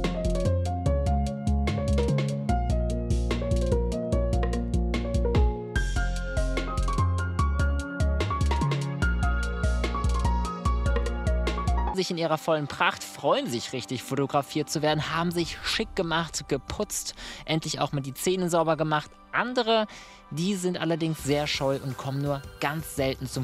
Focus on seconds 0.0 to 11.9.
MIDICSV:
0, 0, Header, 1, 7, 480
1, 0, Start_track
1, 0, Tempo, 408163
1, 1009, Time_signature, 4, 2, 24, 8
1, 14040, End_track
2, 0, Start_track
2, 0, Title_t, "Grand piano"
2, 0, Program_c, 0, 0
2, 0, Note_on_c, 0, 77, 89
2, 124, Note_off_c, 0, 77, 0
2, 170, Note_on_c, 0, 75, 77
2, 388, Note_off_c, 0, 75, 0
2, 410, Note_on_c, 0, 73, 81
2, 519, Note_off_c, 0, 73, 0
2, 532, Note_on_c, 0, 72, 92
2, 749, Note_off_c, 0, 72, 0
2, 774, Note_on_c, 0, 77, 77
2, 990, Note_off_c, 0, 77, 0
2, 1011, Note_on_c, 0, 73, 97
2, 1228, Note_off_c, 0, 73, 0
2, 1253, Note_on_c, 0, 77, 86
2, 2044, Note_off_c, 0, 77, 0
2, 2088, Note_on_c, 0, 73, 86
2, 2307, Note_off_c, 0, 73, 0
2, 2330, Note_on_c, 0, 70, 85
2, 2439, Note_off_c, 0, 70, 0
2, 2451, Note_on_c, 0, 72, 72
2, 2668, Note_off_c, 0, 72, 0
2, 2927, Note_on_c, 0, 77, 118
2, 3146, Note_off_c, 0, 77, 0
2, 3172, Note_on_c, 0, 75, 81
2, 3963, Note_off_c, 0, 75, 0
2, 4015, Note_on_c, 0, 73, 82
2, 4231, Note_off_c, 0, 73, 0
2, 4252, Note_on_c, 0, 72, 70
2, 4360, Note_off_c, 0, 72, 0
2, 4372, Note_on_c, 0, 70, 88
2, 4589, Note_off_c, 0, 70, 0
2, 4605, Note_on_c, 0, 75, 83
2, 4825, Note_off_c, 0, 75, 0
2, 4851, Note_on_c, 0, 73, 102
2, 5069, Note_off_c, 0, 73, 0
2, 5092, Note_on_c, 0, 77, 70
2, 5883, Note_off_c, 0, 77, 0
2, 5933, Note_on_c, 0, 73, 71
2, 6150, Note_off_c, 0, 73, 0
2, 6170, Note_on_c, 0, 70, 79
2, 6278, Note_off_c, 0, 70, 0
2, 6284, Note_on_c, 0, 68, 87
2, 6738, Note_off_c, 0, 68, 0
2, 6768, Note_on_c, 0, 91, 103
2, 6987, Note_off_c, 0, 91, 0
2, 7011, Note_on_c, 0, 89, 85
2, 7803, Note_off_c, 0, 89, 0
2, 7851, Note_on_c, 0, 87, 80
2, 8068, Note_off_c, 0, 87, 0
2, 8090, Note_on_c, 0, 85, 82
2, 8198, Note_off_c, 0, 85, 0
2, 8211, Note_on_c, 0, 84, 92
2, 8429, Note_off_c, 0, 84, 0
2, 8453, Note_on_c, 0, 89, 78
2, 8669, Note_off_c, 0, 89, 0
2, 8689, Note_on_c, 0, 85, 102
2, 8907, Note_off_c, 0, 85, 0
2, 8932, Note_on_c, 0, 89, 89
2, 9723, Note_off_c, 0, 89, 0
2, 9766, Note_on_c, 0, 85, 89
2, 9985, Note_off_c, 0, 85, 0
2, 10009, Note_on_c, 0, 82, 88
2, 10118, Note_off_c, 0, 82, 0
2, 10131, Note_on_c, 0, 84, 73
2, 10348, Note_off_c, 0, 84, 0
2, 10608, Note_on_c, 0, 89, 121
2, 10827, Note_off_c, 0, 89, 0
2, 10853, Note_on_c, 0, 87, 82
2, 11644, Note_off_c, 0, 87, 0
2, 11694, Note_on_c, 0, 85, 85
2, 11910, Note_off_c, 0, 85, 0
2, 11932, Note_on_c, 0, 84, 71
2, 12040, Note_off_c, 0, 84, 0
2, 12054, Note_on_c, 0, 82, 91
2, 12270, Note_off_c, 0, 82, 0
2, 12286, Note_on_c, 0, 87, 88
2, 12506, Note_off_c, 0, 87, 0
2, 12530, Note_on_c, 0, 85, 104
2, 12748, Note_off_c, 0, 85, 0
2, 12772, Note_on_c, 0, 89, 73
2, 13563, Note_off_c, 0, 89, 0
2, 13613, Note_on_c, 0, 85, 75
2, 13829, Note_off_c, 0, 85, 0
2, 13846, Note_on_c, 0, 82, 82
2, 13956, Note_off_c, 0, 82, 0
2, 13963, Note_on_c, 0, 80, 88
2, 14040, Note_off_c, 0, 80, 0
2, 14040, End_track
3, 0, Start_track
3, 0, Title_t, "Synth pluck"
3, 0, Program_c, 1, 84
3, 7010, Note_on_c, 1, 77, 81
3, 7461, Note_off_c, 1, 77, 0
3, 7489, Note_on_c, 1, 75, 84
3, 8166, Note_off_c, 1, 75, 0
3, 8930, Note_on_c, 1, 73, 83
3, 9381, Note_off_c, 1, 73, 0
3, 9407, Note_on_c, 1, 75, 80
3, 10561, Note_off_c, 1, 75, 0
3, 10850, Note_on_c, 1, 77, 78
3, 11300, Note_off_c, 1, 77, 0
3, 11329, Note_on_c, 1, 75, 77
3, 12005, Note_off_c, 1, 75, 0
3, 12769, Note_on_c, 1, 73, 87
3, 13220, Note_off_c, 1, 73, 0
3, 13249, Note_on_c, 1, 75, 87
3, 13700, Note_off_c, 1, 75, 0
3, 13730, Note_on_c, 1, 77, 82
3, 13957, Note_off_c, 1, 77, 0
3, 14040, End_track
4, 0, Start_track
4, 0, Title_t, "Analog synth pad"
4, 0, Program_c, 2, 89
4, 6766, Note_on_c, 2, 53, 85
4, 6766, Note_on_c, 2, 60, 78
4, 6766, Note_on_c, 2, 68, 78
4, 6767, Note_on_c, 2, 72, 92
4, 8668, Note_off_c, 2, 60, 0
4, 8668, Note_off_c, 2, 72, 0
4, 8690, Note_on_c, 2, 61, 80
4, 8690, Note_on_c, 2, 73, 95
4, 10590, Note_off_c, 2, 61, 0
4, 10612, Note_on_c, 2, 58, 79
4, 14040, Note_off_c, 2, 53, 0
4, 14040, Note_off_c, 2, 58, 0
4, 14040, Note_off_c, 2, 68, 0
4, 14040, Note_off_c, 2, 73, 0
4, 14040, End_track
5, 0, Start_track
5, 0, Title_t, "Felt piano"
5, 0, Program_c, 3, 0
5, 0, Control_c, 3, 64, 127
5, 0, Note_on_c, 3, 41, 88
5, 0, Note_on_c, 3, 53, 96
5, 0, Note_on_c, 3, 60, 85
5, 50, Note_off_c, 3, 41, 0
5, 50, Note_on_c, 3, 41, 75
5, 271, Note_off_c, 3, 53, 0
5, 289, Note_on_c, 3, 53, 82
5, 513, Note_off_c, 3, 53, 0
5, 531, Note_on_c, 3, 53, 86
5, 750, Note_off_c, 3, 60, 0
5, 768, Note_on_c, 3, 60, 78
5, 1008, Note_off_c, 3, 60, 0
5, 1008, Note_on_c, 3, 49, 96
5, 1009, Note_off_c, 3, 41, 0
5, 1010, Note_off_c, 3, 53, 0
5, 1024, Control_c, 3, 64, 0
5, 1246, Control_c, 3, 64, 127
5, 1249, Note_on_c, 3, 56, 77
5, 1486, Note_on_c, 3, 73, 83
5, 1704, Note_off_c, 3, 56, 0
5, 1722, Note_on_c, 3, 56, 92
5, 1951, Note_off_c, 3, 49, 0
5, 1968, Note_on_c, 3, 49, 73
5, 2188, Note_off_c, 3, 56, 0
5, 2206, Note_on_c, 3, 56, 78
5, 2427, Note_off_c, 3, 56, 0
5, 2445, Note_on_c, 3, 56, 98
5, 2674, Note_off_c, 3, 73, 0
5, 2692, Note_on_c, 3, 73, 79
5, 2927, Note_off_c, 3, 56, 0
5, 2928, Note_off_c, 3, 49, 0
5, 2930, Note_off_c, 3, 73, 0
5, 2930, Note_on_c, 3, 46, 91
5, 2944, Control_c, 3, 64, 0
5, 3162, Control_c, 3, 64, 127
5, 3173, Note_on_c, 3, 53, 77
5, 3410, Note_on_c, 3, 58, 80
5, 3635, Note_off_c, 3, 53, 0
5, 3653, Note_on_c, 3, 53, 87
5, 3873, Note_off_c, 3, 46, 0
5, 3891, Note_on_c, 3, 46, 73
5, 4117, Note_off_c, 3, 53, 0
5, 4135, Note_on_c, 3, 53, 78
5, 4356, Note_off_c, 3, 53, 0
5, 4373, Note_on_c, 3, 53, 104
5, 4592, Note_off_c, 3, 58, 0
5, 4609, Note_on_c, 3, 58, 84
5, 4835, Note_off_c, 3, 46, 0
5, 4853, Note_on_c, 3, 46, 88
5, 5070, Note_off_c, 3, 53, 0
5, 5088, Note_on_c, 3, 53, 74
5, 5318, Note_off_c, 3, 58, 0
5, 5335, Note_on_c, 3, 58, 80
5, 5552, Note_off_c, 3, 53, 0
5, 5570, Note_on_c, 3, 53, 101
5, 5793, Note_off_c, 3, 46, 0
5, 5811, Note_on_c, 3, 46, 76
5, 6036, Note_off_c, 3, 53, 0
5, 6054, Note_on_c, 3, 53, 79
5, 6304, Control_c, 3, 64, 0
5, 6532, Note_off_c, 3, 58, 0
5, 6770, Note_off_c, 3, 46, 0
5, 6771, Note_off_c, 3, 53, 0
5, 14040, End_track
6, 0, Start_track
6, 0, Title_t, "808-style bass"
6, 0, Program_c, 4, 38
6, 0, Note_on_c, 4, 29, 104
6, 270, Note_off_c, 4, 29, 0
6, 290, Note_on_c, 4, 29, 104
6, 520, Note_off_c, 4, 29, 0
6, 528, Note_on_c, 4, 41, 108
6, 989, Note_off_c, 4, 41, 0
6, 1009, Note_on_c, 4, 37, 108
6, 1239, Note_off_c, 4, 37, 0
6, 1248, Note_on_c, 4, 37, 107
6, 1479, Note_off_c, 4, 37, 0
6, 1728, Note_on_c, 4, 37, 108
6, 1968, Note_on_c, 4, 44, 107
6, 1986, Note_off_c, 4, 37, 0
6, 2088, Note_on_c, 4, 37, 100
6, 2106, Note_off_c, 4, 44, 0
6, 2202, Note_off_c, 4, 37, 0
6, 2208, Note_on_c, 4, 37, 108
6, 2439, Note_off_c, 4, 37, 0
6, 2448, Note_on_c, 4, 49, 112
6, 2909, Note_off_c, 4, 49, 0
6, 2928, Note_on_c, 4, 34, 112
6, 3159, Note_off_c, 4, 34, 0
6, 3168, Note_on_c, 4, 34, 106
6, 3629, Note_off_c, 4, 34, 0
6, 3649, Note_on_c, 4, 34, 104
6, 4110, Note_off_c, 4, 34, 0
6, 4129, Note_on_c, 4, 34, 105
6, 4359, Note_off_c, 4, 34, 0
6, 4369, Note_on_c, 4, 34, 111
6, 4599, Note_off_c, 4, 34, 0
6, 4849, Note_on_c, 4, 34, 108
6, 5079, Note_off_c, 4, 34, 0
6, 5089, Note_on_c, 4, 34, 104
6, 5550, Note_off_c, 4, 34, 0
6, 5568, Note_on_c, 4, 34, 101
6, 6029, Note_off_c, 4, 34, 0
6, 6048, Note_on_c, 4, 34, 101
6, 6279, Note_off_c, 4, 34, 0
6, 6769, Note_on_c, 4, 29, 114
6, 6999, Note_off_c, 4, 29, 0
6, 7010, Note_on_c, 4, 29, 107
6, 7470, Note_off_c, 4, 29, 0
6, 7489, Note_on_c, 4, 29, 106
6, 7949, Note_off_c, 4, 29, 0
6, 7969, Note_on_c, 4, 29, 108
6, 8199, Note_off_c, 4, 29, 0
6, 8210, Note_on_c, 4, 41, 110
6, 8670, Note_off_c, 4, 41, 0
6, 8689, Note_on_c, 4, 37, 109
6, 8919, Note_off_c, 4, 37, 0
6, 8929, Note_on_c, 4, 37, 109
6, 9159, Note_off_c, 4, 37, 0
6, 9409, Note_on_c, 4, 37, 105
6, 9648, Note_on_c, 4, 44, 105
6, 9666, Note_off_c, 4, 37, 0
6, 9768, Note_on_c, 4, 37, 105
6, 9786, Note_off_c, 4, 44, 0
6, 9882, Note_off_c, 4, 37, 0
6, 9889, Note_on_c, 4, 37, 106
6, 10119, Note_off_c, 4, 37, 0
6, 10130, Note_on_c, 4, 49, 107
6, 10590, Note_off_c, 4, 49, 0
6, 10608, Note_on_c, 4, 34, 113
6, 10839, Note_off_c, 4, 34, 0
6, 10848, Note_on_c, 4, 34, 103
6, 11309, Note_off_c, 4, 34, 0
6, 11329, Note_on_c, 4, 34, 106
6, 11789, Note_off_c, 4, 34, 0
6, 11808, Note_on_c, 4, 34, 106
6, 12039, Note_off_c, 4, 34, 0
6, 12048, Note_on_c, 4, 34, 109
6, 12279, Note_off_c, 4, 34, 0
6, 12529, Note_on_c, 4, 34, 107
6, 12759, Note_off_c, 4, 34, 0
6, 12768, Note_on_c, 4, 34, 110
6, 13229, Note_off_c, 4, 34, 0
6, 13248, Note_on_c, 4, 34, 104
6, 13709, Note_off_c, 4, 34, 0
6, 13727, Note_on_c, 4, 34, 109
6, 13968, Note_off_c, 4, 34, 0
6, 14040, End_track
7, 0, Start_track
7, 0, Title_t, "Drums"
7, 48, Note_on_c, 9, 38, 107
7, 50, Note_on_c, 9, 42, 80
7, 165, Note_off_c, 9, 38, 0
7, 167, Note_off_c, 9, 42, 0
7, 289, Note_on_c, 9, 42, 83
7, 350, Note_off_c, 9, 42, 0
7, 350, Note_on_c, 9, 42, 70
7, 410, Note_off_c, 9, 42, 0
7, 410, Note_on_c, 9, 42, 62
7, 470, Note_off_c, 9, 42, 0
7, 470, Note_on_c, 9, 42, 50
7, 530, Note_off_c, 9, 42, 0
7, 530, Note_on_c, 9, 42, 68
7, 648, Note_off_c, 9, 42, 0
7, 769, Note_on_c, 9, 42, 81
7, 887, Note_off_c, 9, 42, 0
7, 1010, Note_on_c, 9, 42, 83
7, 1128, Note_off_c, 9, 42, 0
7, 1252, Note_on_c, 9, 42, 71
7, 1369, Note_off_c, 9, 42, 0
7, 1488, Note_on_c, 9, 42, 90
7, 1605, Note_off_c, 9, 42, 0
7, 1730, Note_on_c, 9, 42, 71
7, 1848, Note_off_c, 9, 42, 0
7, 1968, Note_on_c, 9, 38, 110
7, 1970, Note_on_c, 9, 42, 84
7, 2085, Note_off_c, 9, 38, 0
7, 2087, Note_off_c, 9, 42, 0
7, 2208, Note_on_c, 9, 42, 86
7, 2267, Note_off_c, 9, 42, 0
7, 2267, Note_on_c, 9, 42, 73
7, 2326, Note_on_c, 9, 38, 73
7, 2327, Note_off_c, 9, 42, 0
7, 2327, Note_on_c, 9, 42, 62
7, 2387, Note_off_c, 9, 42, 0
7, 2387, Note_on_c, 9, 42, 49
7, 2444, Note_off_c, 9, 38, 0
7, 2448, Note_off_c, 9, 42, 0
7, 2448, Note_on_c, 9, 42, 69
7, 2566, Note_off_c, 9, 42, 0
7, 2567, Note_on_c, 9, 38, 93
7, 2685, Note_off_c, 9, 38, 0
7, 2686, Note_on_c, 9, 42, 80
7, 2803, Note_off_c, 9, 42, 0
7, 2928, Note_on_c, 9, 42, 86
7, 3046, Note_off_c, 9, 42, 0
7, 3172, Note_on_c, 9, 42, 72
7, 3289, Note_off_c, 9, 42, 0
7, 3408, Note_on_c, 9, 42, 88
7, 3526, Note_off_c, 9, 42, 0
7, 3651, Note_on_c, 9, 46, 51
7, 3768, Note_off_c, 9, 46, 0
7, 3889, Note_on_c, 9, 38, 107
7, 3891, Note_on_c, 9, 42, 82
7, 4007, Note_off_c, 9, 38, 0
7, 4009, Note_off_c, 9, 42, 0
7, 4130, Note_on_c, 9, 42, 83
7, 4189, Note_off_c, 9, 42, 0
7, 4189, Note_on_c, 9, 42, 74
7, 4248, Note_off_c, 9, 42, 0
7, 4248, Note_on_c, 9, 42, 61
7, 4308, Note_off_c, 9, 42, 0
7, 4308, Note_on_c, 9, 42, 48
7, 4370, Note_off_c, 9, 42, 0
7, 4370, Note_on_c, 9, 42, 71
7, 4487, Note_off_c, 9, 42, 0
7, 4608, Note_on_c, 9, 42, 83
7, 4725, Note_off_c, 9, 42, 0
7, 4850, Note_on_c, 9, 42, 87
7, 4967, Note_off_c, 9, 42, 0
7, 5092, Note_on_c, 9, 42, 73
7, 5210, Note_off_c, 9, 42, 0
7, 5210, Note_on_c, 9, 37, 111
7, 5328, Note_off_c, 9, 37, 0
7, 5328, Note_on_c, 9, 42, 91
7, 5331, Note_on_c, 9, 37, 72
7, 5446, Note_off_c, 9, 42, 0
7, 5448, Note_off_c, 9, 37, 0
7, 5570, Note_on_c, 9, 42, 70
7, 5688, Note_off_c, 9, 42, 0
7, 5809, Note_on_c, 9, 38, 107
7, 5810, Note_on_c, 9, 42, 84
7, 5926, Note_off_c, 9, 38, 0
7, 5928, Note_off_c, 9, 42, 0
7, 6049, Note_on_c, 9, 42, 80
7, 6167, Note_off_c, 9, 42, 0
7, 6288, Note_on_c, 9, 36, 112
7, 6288, Note_on_c, 9, 38, 90
7, 6406, Note_off_c, 9, 36, 0
7, 6406, Note_off_c, 9, 38, 0
7, 6769, Note_on_c, 9, 42, 88
7, 6769, Note_on_c, 9, 49, 109
7, 6886, Note_off_c, 9, 42, 0
7, 6886, Note_off_c, 9, 49, 0
7, 7010, Note_on_c, 9, 42, 73
7, 7128, Note_off_c, 9, 42, 0
7, 7247, Note_on_c, 9, 42, 90
7, 7364, Note_off_c, 9, 42, 0
7, 7489, Note_on_c, 9, 46, 53
7, 7607, Note_off_c, 9, 46, 0
7, 7727, Note_on_c, 9, 38, 112
7, 7729, Note_on_c, 9, 42, 85
7, 7845, Note_off_c, 9, 38, 0
7, 7847, Note_off_c, 9, 42, 0
7, 7968, Note_on_c, 9, 42, 87
7, 8028, Note_off_c, 9, 42, 0
7, 8028, Note_on_c, 9, 42, 74
7, 8088, Note_off_c, 9, 42, 0
7, 8088, Note_on_c, 9, 42, 63
7, 8149, Note_off_c, 9, 42, 0
7, 8149, Note_on_c, 9, 42, 50
7, 8209, Note_off_c, 9, 42, 0
7, 8209, Note_on_c, 9, 42, 72
7, 8326, Note_off_c, 9, 42, 0
7, 8447, Note_on_c, 9, 42, 81
7, 8565, Note_off_c, 9, 42, 0
7, 8689, Note_on_c, 9, 42, 88
7, 8807, Note_off_c, 9, 42, 0
7, 8931, Note_on_c, 9, 42, 73
7, 9048, Note_off_c, 9, 42, 0
7, 9167, Note_on_c, 9, 42, 94
7, 9285, Note_off_c, 9, 42, 0
7, 9410, Note_on_c, 9, 42, 75
7, 9527, Note_off_c, 9, 42, 0
7, 9648, Note_on_c, 9, 38, 113
7, 9650, Note_on_c, 9, 42, 87
7, 9766, Note_off_c, 9, 38, 0
7, 9768, Note_off_c, 9, 42, 0
7, 9889, Note_on_c, 9, 42, 89
7, 9948, Note_off_c, 9, 42, 0
7, 9948, Note_on_c, 9, 42, 75
7, 10008, Note_off_c, 9, 42, 0
7, 10008, Note_on_c, 9, 38, 74
7, 10008, Note_on_c, 9, 42, 61
7, 10069, Note_off_c, 9, 42, 0
7, 10069, Note_on_c, 9, 42, 50
7, 10125, Note_off_c, 9, 38, 0
7, 10129, Note_off_c, 9, 42, 0
7, 10129, Note_on_c, 9, 42, 72
7, 10246, Note_off_c, 9, 42, 0
7, 10248, Note_on_c, 9, 38, 96
7, 10366, Note_off_c, 9, 38, 0
7, 10366, Note_on_c, 9, 42, 81
7, 10484, Note_off_c, 9, 42, 0
7, 10609, Note_on_c, 9, 42, 89
7, 10726, Note_off_c, 9, 42, 0
7, 10851, Note_on_c, 9, 42, 73
7, 10969, Note_off_c, 9, 42, 0
7, 11088, Note_on_c, 9, 42, 89
7, 11205, Note_off_c, 9, 42, 0
7, 11330, Note_on_c, 9, 46, 52
7, 11448, Note_off_c, 9, 46, 0
7, 11569, Note_on_c, 9, 38, 109
7, 11571, Note_on_c, 9, 42, 88
7, 11686, Note_off_c, 9, 38, 0
7, 11688, Note_off_c, 9, 42, 0
7, 11810, Note_on_c, 9, 42, 87
7, 11870, Note_off_c, 9, 42, 0
7, 11870, Note_on_c, 9, 42, 76
7, 11929, Note_off_c, 9, 42, 0
7, 11929, Note_on_c, 9, 42, 61
7, 11989, Note_off_c, 9, 42, 0
7, 11989, Note_on_c, 9, 42, 50
7, 12049, Note_off_c, 9, 42, 0
7, 12049, Note_on_c, 9, 42, 70
7, 12167, Note_off_c, 9, 42, 0
7, 12287, Note_on_c, 9, 42, 83
7, 12404, Note_off_c, 9, 42, 0
7, 12528, Note_on_c, 9, 42, 88
7, 12646, Note_off_c, 9, 42, 0
7, 12770, Note_on_c, 9, 42, 72
7, 12888, Note_off_c, 9, 42, 0
7, 12889, Note_on_c, 9, 37, 112
7, 13007, Note_off_c, 9, 37, 0
7, 13007, Note_on_c, 9, 42, 91
7, 13010, Note_on_c, 9, 37, 75
7, 13125, Note_off_c, 9, 42, 0
7, 13127, Note_off_c, 9, 37, 0
7, 13251, Note_on_c, 9, 42, 72
7, 13368, Note_off_c, 9, 42, 0
7, 13489, Note_on_c, 9, 38, 113
7, 13491, Note_on_c, 9, 42, 86
7, 13606, Note_off_c, 9, 38, 0
7, 13608, Note_off_c, 9, 42, 0
7, 13730, Note_on_c, 9, 42, 86
7, 13847, Note_off_c, 9, 42, 0
7, 14040, End_track
0, 0, End_of_file